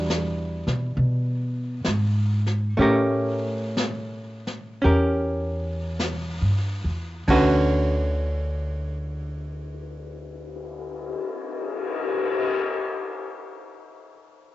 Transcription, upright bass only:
0, 0, Header, 1, 2, 480
1, 0, Start_track
1, 0, Key_signature, 2, "major"
1, 0, Tempo, 872093
1, 1024, Tempo, 931677
1, 1503, Time_signature, 4, 2, 24, 8
1, 1504, Tempo, 988468
1, 1984, Tempo, 1063830
1, 2464, Tempo, 1158301
1, 2944, Tempo, 1290323
1, 3424, Tempo, 1366743
1, 5972, End_track
2, 0, Start_track
2, 0, Title_t, "Upright bass"
2, 0, Program_c, 0, 32
2, 0, Note_on_c, 0, 40, 63
2, 350, Note_off_c, 0, 40, 0
2, 368, Note_on_c, 0, 47, 59
2, 520, Note_off_c, 0, 47, 0
2, 533, Note_on_c, 0, 47, 70
2, 1001, Note_off_c, 0, 47, 0
2, 1024, Note_on_c, 0, 44, 56
2, 1483, Note_off_c, 0, 44, 0
2, 1500, Note_on_c, 0, 45, 64
2, 2443, Note_off_c, 0, 45, 0
2, 2464, Note_on_c, 0, 40, 73
2, 3083, Note_off_c, 0, 40, 0
2, 3097, Note_on_c, 0, 43, 52
2, 3246, Note_off_c, 0, 43, 0
2, 3256, Note_on_c, 0, 40, 54
2, 3411, Note_off_c, 0, 40, 0
2, 3419, Note_on_c, 0, 38, 72
2, 4773, Note_off_c, 0, 38, 0
2, 5972, End_track
0, 0, End_of_file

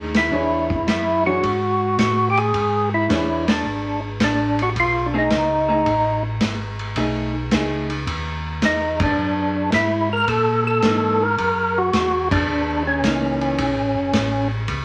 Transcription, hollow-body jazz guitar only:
0, 0, Header, 1, 2, 480
1, 0, Start_track
1, 0, Tempo, 552486
1, 282, Time_signature, 4, 2, 24, 8
1, 12896, End_track
2, 0, Start_track
2, 0, Title_t, "Hollow-body jazz guitar"
2, 0, Program_c, 0, 26
2, 0, Note_on_c, 0, 57, 36
2, 0, Note_on_c, 0, 63, 43
2, 0, Note_on_c, 0, 68, 45
2, 99, Note_off_c, 0, 57, 0
2, 102, Note_off_c, 0, 63, 0
2, 105, Note_off_c, 0, 68, 0
2, 278, Note_on_c, 0, 62, 49
2, 280, Note_on_c, 0, 52, 45
2, 288, Note_on_c, 0, 68, 51
2, 288, Note_on_c, 0, 73, 57
2, 580, Note_off_c, 0, 62, 0
2, 581, Note_off_c, 0, 52, 0
2, 585, Note_off_c, 0, 68, 0
2, 585, Note_off_c, 0, 73, 0
2, 1087, Note_on_c, 0, 52, 48
2, 1097, Note_on_c, 0, 62, 49
2, 1100, Note_on_c, 0, 68, 52
2, 1100, Note_on_c, 0, 73, 53
2, 1227, Note_off_c, 0, 52, 0
2, 1232, Note_off_c, 0, 62, 0
2, 1233, Note_off_c, 0, 68, 0
2, 1234, Note_off_c, 0, 73, 0
2, 2687, Note_on_c, 0, 52, 49
2, 2691, Note_on_c, 0, 62, 48
2, 2697, Note_on_c, 0, 68, 52
2, 2698, Note_on_c, 0, 73, 52
2, 2989, Note_off_c, 0, 52, 0
2, 2991, Note_off_c, 0, 62, 0
2, 2994, Note_off_c, 0, 68, 0
2, 2995, Note_off_c, 0, 73, 0
2, 4464, Note_on_c, 0, 57, 56
2, 4472, Note_on_c, 0, 63, 62
2, 4472, Note_on_c, 0, 68, 67
2, 4601, Note_off_c, 0, 57, 0
2, 4605, Note_off_c, 0, 63, 0
2, 4605, Note_off_c, 0, 68, 0
2, 4940, Note_on_c, 0, 57, 55
2, 4946, Note_on_c, 0, 63, 55
2, 4952, Note_on_c, 0, 68, 59
2, 5079, Note_off_c, 0, 57, 0
2, 5082, Note_off_c, 0, 63, 0
2, 5085, Note_off_c, 0, 68, 0
2, 6058, Note_on_c, 0, 63, 55
2, 6060, Note_on_c, 0, 57, 57
2, 6063, Note_on_c, 0, 68, 52
2, 6357, Note_off_c, 0, 63, 0
2, 6358, Note_off_c, 0, 57, 0
2, 6359, Note_off_c, 0, 68, 0
2, 6541, Note_on_c, 0, 57, 43
2, 6548, Note_on_c, 0, 63, 41
2, 6552, Note_on_c, 0, 68, 42
2, 6838, Note_off_c, 0, 57, 0
2, 6841, Note_off_c, 0, 63, 0
2, 6843, Note_off_c, 0, 68, 0
2, 9418, Note_on_c, 0, 52, 60
2, 9426, Note_on_c, 0, 58, 62
2, 9430, Note_on_c, 0, 63, 58
2, 9713, Note_off_c, 0, 52, 0
2, 9716, Note_off_c, 0, 58, 0
2, 9719, Note_off_c, 0, 63, 0
2, 11330, Note_on_c, 0, 52, 46
2, 11331, Note_on_c, 0, 58, 51
2, 11335, Note_on_c, 0, 63, 49
2, 11806, Note_off_c, 0, 52, 0
2, 11806, Note_off_c, 0, 58, 0
2, 11808, Note_off_c, 0, 63, 0
2, 12896, End_track
0, 0, End_of_file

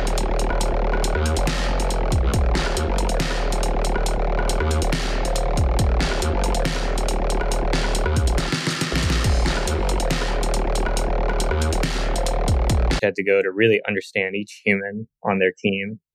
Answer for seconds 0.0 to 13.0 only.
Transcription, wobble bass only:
0, 0, Header, 1, 2, 480
1, 0, Start_track
1, 0, Key_signature, -6, "minor"
1, 0, Tempo, 431655
1, 678, Time_signature, 4, 2, 24, 8
1, 14448, End_track
2, 0, Start_track
2, 0, Title_t, "Wobble bass"
2, 0, Program_c, 0, 39
2, 0, Note_on_c, 0, 27, 100
2, 299, Note_off_c, 0, 27, 0
2, 318, Note_on_c, 0, 27, 103
2, 539, Note_off_c, 0, 27, 0
2, 558, Note_on_c, 0, 27, 105
2, 779, Note_off_c, 0, 27, 0
2, 798, Note_on_c, 0, 27, 100
2, 1259, Note_off_c, 0, 27, 0
2, 1278, Note_on_c, 0, 39, 103
2, 1499, Note_off_c, 0, 39, 0
2, 1518, Note_on_c, 0, 29, 101
2, 2185, Note_off_c, 0, 29, 0
2, 2185, Note_on_c, 0, 28, 101
2, 2459, Note_off_c, 0, 28, 0
2, 2478, Note_on_c, 0, 37, 100
2, 2578, Note_off_c, 0, 37, 0
2, 2598, Note_on_c, 0, 27, 101
2, 3059, Note_off_c, 0, 27, 0
2, 3077, Note_on_c, 0, 39, 92
2, 3179, Note_off_c, 0, 39, 0
2, 3198, Note_on_c, 0, 30, 98
2, 3419, Note_off_c, 0, 30, 0
2, 3438, Note_on_c, 0, 27, 100
2, 4139, Note_off_c, 0, 27, 0
2, 4158, Note_on_c, 0, 27, 102
2, 4379, Note_off_c, 0, 27, 0
2, 4398, Note_on_c, 0, 27, 100
2, 4619, Note_off_c, 0, 27, 0
2, 4638, Note_on_c, 0, 27, 99
2, 5099, Note_off_c, 0, 27, 0
2, 5118, Note_on_c, 0, 39, 101
2, 5339, Note_off_c, 0, 39, 0
2, 5358, Note_on_c, 0, 27, 98
2, 5819, Note_off_c, 0, 27, 0
2, 5838, Note_on_c, 0, 27, 96
2, 6419, Note_off_c, 0, 27, 0
2, 6438, Note_on_c, 0, 27, 99
2, 6899, Note_off_c, 0, 27, 0
2, 6918, Note_on_c, 0, 39, 100
2, 7019, Note_off_c, 0, 39, 0
2, 7039, Note_on_c, 0, 30, 100
2, 7259, Note_off_c, 0, 30, 0
2, 7279, Note_on_c, 0, 27, 100
2, 7979, Note_off_c, 0, 27, 0
2, 7998, Note_on_c, 0, 27, 102
2, 8219, Note_off_c, 0, 27, 0
2, 8238, Note_on_c, 0, 27, 100
2, 8459, Note_off_c, 0, 27, 0
2, 8478, Note_on_c, 0, 27, 104
2, 8939, Note_off_c, 0, 27, 0
2, 8958, Note_on_c, 0, 39, 98
2, 9179, Note_off_c, 0, 39, 0
2, 9198, Note_on_c, 0, 27, 100
2, 9419, Note_off_c, 0, 27, 0
2, 9919, Note_on_c, 0, 34, 99
2, 10259, Note_off_c, 0, 34, 0
2, 10278, Note_on_c, 0, 27, 97
2, 10739, Note_off_c, 0, 27, 0
2, 10757, Note_on_c, 0, 39, 98
2, 10859, Note_off_c, 0, 39, 0
2, 10878, Note_on_c, 0, 30, 100
2, 11099, Note_off_c, 0, 30, 0
2, 11119, Note_on_c, 0, 27, 97
2, 11819, Note_off_c, 0, 27, 0
2, 11839, Note_on_c, 0, 27, 99
2, 12059, Note_off_c, 0, 27, 0
2, 12079, Note_on_c, 0, 27, 99
2, 12299, Note_off_c, 0, 27, 0
2, 12319, Note_on_c, 0, 27, 105
2, 12779, Note_off_c, 0, 27, 0
2, 12798, Note_on_c, 0, 39, 102
2, 13019, Note_off_c, 0, 39, 0
2, 13038, Note_on_c, 0, 27, 98
2, 13499, Note_off_c, 0, 27, 0
2, 13519, Note_on_c, 0, 27, 99
2, 14099, Note_off_c, 0, 27, 0
2, 14118, Note_on_c, 0, 27, 100
2, 14448, Note_off_c, 0, 27, 0
2, 14448, End_track
0, 0, End_of_file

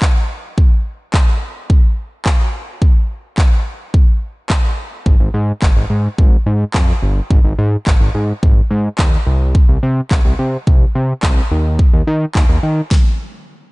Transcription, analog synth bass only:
0, 0, Header, 1, 2, 480
1, 0, Start_track
1, 0, Key_signature, -4, "major"
1, 0, Tempo, 560748
1, 493, Time_signature, 4, 2, 24, 8
1, 11742, End_track
2, 0, Start_track
2, 0, Title_t, "Analog synth bass"
2, 0, Program_c, 0, 38
2, 4333, Note_on_c, 0, 32, 102
2, 4411, Note_off_c, 0, 32, 0
2, 4452, Note_on_c, 0, 32, 92
2, 4530, Note_off_c, 0, 32, 0
2, 4572, Note_on_c, 0, 44, 97
2, 4728, Note_off_c, 0, 44, 0
2, 4813, Note_on_c, 0, 32, 105
2, 4891, Note_off_c, 0, 32, 0
2, 4931, Note_on_c, 0, 32, 96
2, 5009, Note_off_c, 0, 32, 0
2, 5050, Note_on_c, 0, 44, 92
2, 5207, Note_off_c, 0, 44, 0
2, 5294, Note_on_c, 0, 32, 103
2, 5450, Note_off_c, 0, 32, 0
2, 5532, Note_on_c, 0, 44, 96
2, 5688, Note_off_c, 0, 44, 0
2, 5774, Note_on_c, 0, 41, 102
2, 5930, Note_off_c, 0, 41, 0
2, 6013, Note_on_c, 0, 31, 87
2, 6169, Note_off_c, 0, 31, 0
2, 6253, Note_on_c, 0, 32, 114
2, 6331, Note_off_c, 0, 32, 0
2, 6372, Note_on_c, 0, 32, 100
2, 6450, Note_off_c, 0, 32, 0
2, 6493, Note_on_c, 0, 44, 106
2, 6649, Note_off_c, 0, 44, 0
2, 6735, Note_on_c, 0, 32, 100
2, 6812, Note_off_c, 0, 32, 0
2, 6851, Note_on_c, 0, 32, 93
2, 6930, Note_off_c, 0, 32, 0
2, 6974, Note_on_c, 0, 44, 88
2, 7130, Note_off_c, 0, 44, 0
2, 7216, Note_on_c, 0, 32, 108
2, 7371, Note_off_c, 0, 32, 0
2, 7452, Note_on_c, 0, 44, 105
2, 7609, Note_off_c, 0, 44, 0
2, 7695, Note_on_c, 0, 39, 93
2, 7850, Note_off_c, 0, 39, 0
2, 7932, Note_on_c, 0, 36, 95
2, 8166, Note_off_c, 0, 36, 0
2, 8293, Note_on_c, 0, 36, 93
2, 8371, Note_off_c, 0, 36, 0
2, 8414, Note_on_c, 0, 48, 105
2, 8569, Note_off_c, 0, 48, 0
2, 8654, Note_on_c, 0, 36, 102
2, 8732, Note_off_c, 0, 36, 0
2, 8774, Note_on_c, 0, 36, 97
2, 8852, Note_off_c, 0, 36, 0
2, 8894, Note_on_c, 0, 48, 92
2, 9050, Note_off_c, 0, 48, 0
2, 9134, Note_on_c, 0, 36, 98
2, 9290, Note_off_c, 0, 36, 0
2, 9376, Note_on_c, 0, 48, 90
2, 9531, Note_off_c, 0, 48, 0
2, 9614, Note_on_c, 0, 36, 99
2, 9770, Note_off_c, 0, 36, 0
2, 9855, Note_on_c, 0, 39, 97
2, 10089, Note_off_c, 0, 39, 0
2, 10216, Note_on_c, 0, 39, 92
2, 10293, Note_off_c, 0, 39, 0
2, 10334, Note_on_c, 0, 51, 103
2, 10490, Note_off_c, 0, 51, 0
2, 10574, Note_on_c, 0, 39, 103
2, 10652, Note_off_c, 0, 39, 0
2, 10692, Note_on_c, 0, 39, 99
2, 10770, Note_off_c, 0, 39, 0
2, 10812, Note_on_c, 0, 51, 98
2, 10969, Note_off_c, 0, 51, 0
2, 11742, End_track
0, 0, End_of_file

